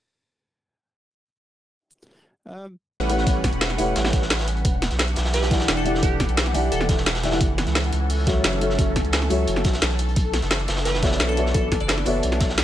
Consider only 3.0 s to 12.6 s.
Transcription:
Already playing: sub bass A1, analog synth pad G3 C#4 B4 F#5
3.01 closed hi-hat
3.09 grand piano A3 E4 G4 B4 C#5 F#5, closed hi-hat
3.18 snare
3.26 sub bass A1, grand piano A3 E4 G4 B4 C#5 F#5, kick, closed hi-hat
3.44 kick, snare, closed hi-hat
3.53 sub bass E1, closed hi-hat
3.61 snare, closed hi-hat
3.70 snare, closed hi-hat
3.77 sub bass E1, grand piano A3 E4 G4 B4 C#5 F#5, closed hi-hat, open hi-hat
3.96 sub bass A1, snare, closed hi-hat
4.05 snare, closed hi-hat
4.13 sub bass A1, kick, snare, closed hi-hat
4.22 snare
4.30 snare, closed hi-hat
4.39 snare, closed hi-hat
4.48 closed hi-hat
4.57 closed hi-hat
4.65 sub bass E1, analog synth pad E3 D4 G4 F#5, kick, closed hi-hat
4.82 snare, closed hi-hat
4.91 sub bass B1, snare, closed hi-hat
4.99 snare, closed hi-hat
5.08 closed hi-hat
5.16 sub bass B1, snare, closed hi-hat
5.25 snare, closed hi-hat
5.33 synth pluck B4, snare, closed hi-hat
5.42 snare, closed hi-hat
5.50 grand piano E3 E4 G4 D5 F#5, kick, snare, closed hi-hat
5.60 snare, closed hi-hat
5.68 sub bass E1, snare, closed hi-hat
5.77 synth pluck A4, closed hi-hat
5.85 grand piano E3 E4 G4 D5 F#5, closed hi-hat
5.95 snare
6.02 sub bass E1, grand piano E3 G4 D5 F#5, synth pluck G4, kick, closed hi-hat
6.20 kick, snare, closed hi-hat
6.29 sub bass B1, closed hi-hat
6.37 snare, closed hi-hat
6.46 snare, closed hi-hat
6.53 sub bass B1, grand piano E3 E4 G4 D5 F#5, closed hi-hat, open hi-hat
6.72 sub bass E1, synth pluck A4, closed hi-hat
6.81 snare, closed hi-hat
6.89 sub bass E1, kick, snare, closed hi-hat
6.98 snare
7.06 snare, closed hi-hat
7.15 snare, closed hi-hat
7.23 grand piano E3 E4 G4 D5 E5, snare, closed hi-hat
7.31 grand piano E3 E4 G4 F#5, snare, closed hi-hat
7.41 sub bass F#1, analog synth pad C#4 A4, kick, closed hi-hat
7.58 snare, closed hi-hat
7.67 sub bass C#2, snare, closed hi-hat
7.75 snare, closed hi-hat
7.84 closed hi-hat
7.93 sub bass C#2, closed hi-hat
8.10 closed hi-hat, open hi-hat
8.26 grand piano F#3 F#4 A4 C#5 E5, kick, snare, closed hi-hat
8.44 sub bass F#1, snare, closed hi-hat
8.53 closed hi-hat
8.61 grand piano F#3 F#4 A4 C#5 E5, closed hi-hat
8.70 snare
8.78 sub bass F#1, grand piano F#3 F#4 A4 C#5 E5, kick, closed hi-hat
8.96 kick, snare, closed hi-hat
9.04 sub bass C#2, closed hi-hat
9.13 snare, closed hi-hat
9.22 snare, closed hi-hat
9.29 sub bass C#2, grand piano F#3 F#4 A4 C#5 E5, closed hi-hat, open hi-hat
9.47 sub bass F#1, closed hi-hat
9.56 snare, closed hi-hat
9.64 sub bass B1, kick, snare, closed hi-hat
9.73 snare, closed hi-hat
9.82 sub bass B1, snare, closed hi-hat
9.91 snare, closed hi-hat
9.99 analog synth pad E3 D4, closed hi-hat
10.09 closed hi-hat
10.16 sub bass B1, kick, closed hi-hat
10.33 snare, closed hi-hat
10.42 sub bass F#1, snare, closed hi-hat
10.51 snare, closed hi-hat
10.60 closed hi-hat
10.68 sub bass F#1, snare, closed hi-hat
10.77 snare, closed hi-hat
10.85 synth pluck B4, snare, closed hi-hat
10.94 snare, closed hi-hat
11.02 grand piano B3 F#4 A4 C#5 D5 E5, kick, snare, closed hi-hat
11.12 snare, closed hi-hat
11.20 sub bass B1, snare, closed hi-hat
11.29 synth pluck A4, closed hi-hat
11.37 grand piano B3 F#4 A4 C#5 D5 E5, closed hi-hat
11.46 snare
11.54 sub bass B1, grand piano B3 F#4 A4, synth pluck A4, kick, closed hi-hat
11.72 kick, snare, closed hi-hat
11.80 sub bass F#1, synth pluck D5, closed hi-hat
11.88 snare, closed hi-hat
11.98 snare, closed hi-hat
12.05 sub bass F#1, grand piano B3 F#4 A4 C#5 D5 E5, closed hi-hat, open hi-hat
12.23 sub bass B1, closed hi-hat
12.32 snare, closed hi-hat
12.40 sub bass B1, kick, snare, closed hi-hat
12.49 snare
12.58 snare, closed hi-hat

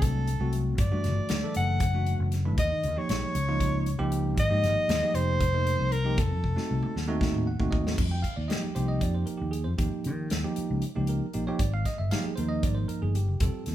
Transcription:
Already playing: fingered electric bass C2, tine electric piano F#3 A3 C4 D4
0.02 soprano saxophone A4, kick, closed hi-hat
0.28 closed hi-hat
0.40 fingered electric bass C2, tine electric piano F#3 A3 C4 F#4
0.53 closed hi-hat
0.78 fingered electric bass G1, soprano saxophone D5, kick, closed hi-hat
0.92 fingered electric bass G2, tine electric piano E3 A3 D4 F#4
1.04 fingered electric bass G1, snare, closed hi-hat
1.29 fingered electric bass D2, snare, closed hi-hat
1.44 tine electric piano E3 A3 D4 A4
1.54 fingered electric bass F#1, soprano saxophone F#5, closed hi-hat
1.80 kick, closed hi-hat
1.94 tine electric piano E3 A3 D4 F#4
2.06 closed hi-hat
2.19 fingered electric bass F#1
2.32 snare, closed hi-hat
2.45 tine electric piano E3 A3 D4 E4
2.58 fingered electric bass D#2, soprano saxophone D#5, kick, closed hi-hat
2.71 fingered electric bass D#3
2.83 fingered electric bass D#2, closed hi-hat
2.96 tine electric piano F3 A#3 D#4 G4, soprano saxophone C#5
3.09 fingered electric bass A#1, soprano saxophone C#5, snare, closed hi-hat
3.35 fingered electric bass C#2, closed hi-hat
3.48 tine electric piano F3 A#3 D#4 F4
3.60 kick, closed hi-hat
3.86 closed hi-hat
3.98 fingered electric bass C#2, tine electric piano F3 A#3 D#4 G4
4.12 closed hi-hat
4.38 fingered electric bass G#1, soprano saxophone D#5, kick, closed hi-hat
4.50 fingered electric bass G#2, tine electric piano F3 A#3 D#4 G4
4.63 fingered electric bass G#1, snare, closed hi-hat
4.89 fingered electric bass D#2, snare, closed hi-hat
5.03 tine electric piano F3 A#3 D#4 G4
5.14 fingered electric bass F1, soprano saxophone C5, closed hi-hat
5.41 kick, closed hi-hat
5.54 tine electric piano F3 A#3 D#4 A#4
5.67 closed hi-hat
5.79 fingered electric bass C2
5.92 soprano saxophone A#4, closed hi-hat
6.05 tine electric piano F3 A#3 D#4 G4
6.18 fingered electric bass F1, soprano saxophone A4, kick, closed hi-hat
6.31 fingered electric bass F2
6.43 fingered electric bass F1, kick
6.56 tine electric piano A3 C4 D#4 F#4, snare
6.71 fingered electric bass C2
6.83 mid tom
6.96 fingered electric bass D#2, snare
7.08 tine electric piano A3 C4 D#4 F#4
7.21 kick, snare
7.34 mid tom
7.47 tine electric piano F#5
7.59 fingered electric bass D#2, tine electric piano A3 C4 D#4 F#4, kick
7.71 tine electric piano D#5, kick
7.87 snare
7.98 fingered electric bass F2, kick, crash
8.11 tine electric piano G5
8.23 tine electric piano F5, kick, closed hi-hat
8.36 fingered electric bass D#2, tine electric piano D5
8.48 tine electric piano F3 A#3 D#4 G4 D#5, snare, closed hi-hat
8.62 tine electric piano G4, muted fingered electric bass stroke
8.75 fingered electric bass C2, tine electric piano F3 A#3 D#4 G4 C5, closed hi-hat
8.88 tine electric piano D#5
9.01 fingered electric bass F2, tine electric piano D5, kick, closed hi-hat
9.15 tine electric piano C5
9.26 tine electric piano A#4, muted fingered electric bass stroke, closed hi-hat
9.37 tine electric piano G4
9.42 fingered electric bass D#2
9.51 tine electric piano G#4, closed hi-hat
9.64 fingered electric bass F2, tine electric piano C5
9.78 fingered electric bass D#2, tine electric piano F3 A#3 D#4 G4, kick, closed hi-hat
9.93 muted fingered electric bass stroke
10.04 fingered electric bass D#3, closed hi-hat
10.30 fingered electric bass D#2, snare, closed hi-hat
10.44 tine electric piano F3 A#3 D#4 G4
10.56 muted fingered electric bass stroke, closed hi-hat
10.70 fingered electric bass C#2
10.82 closed hi-hat
10.96 fingered electric bass C#2, tine electric piano F3 A#3 D#4 G4
11.07 tine electric piano A#4, closed hi-hat
11.33 fingered electric bass A#1, tine electric piano F3 A#3 D#4 G4, closed hi-hat
11.47 tine electric piano F3 A#3 D#4 G4 C#5
11.59 fingered electric bass G#1, tine electric piano D5, kick, closed hi-hat
11.74 tine electric piano F5
11.85 tine electric piano D#5, kick, snare, closed hi-hat
11.98 fingered electric bass G1, tine electric piano E5
12.11 tine electric piano F3 A#3 D#4 G4 F5, snare, closed hi-hat
12.24 tine electric piano G#4, muted fingered electric bass stroke
12.36 fingered electric bass D#2, tine electric piano F3 A#3 D#4 A#4 C5, closed hi-hat
12.48 tine electric piano D#5
12.63 fingered electric bass G#1, tine electric piano D5, kick, closed hi-hat
12.75 tine electric piano C5
12.88 tine electric piano A#4, muted fingered electric bass stroke, closed hi-hat
13.02 fingered electric bass G1, tine electric piano G#4
13.15 tine electric piano G4, closed hi-hat
13.28 fingered electric bass F#1
13.40 fingered electric bass F1, tine electric piano G3 C4 F4 A4, kick, closed hi-hat
13.54 muted fingered electric bass stroke
13.66 fingered electric bass F2, snare, closed hi-hat

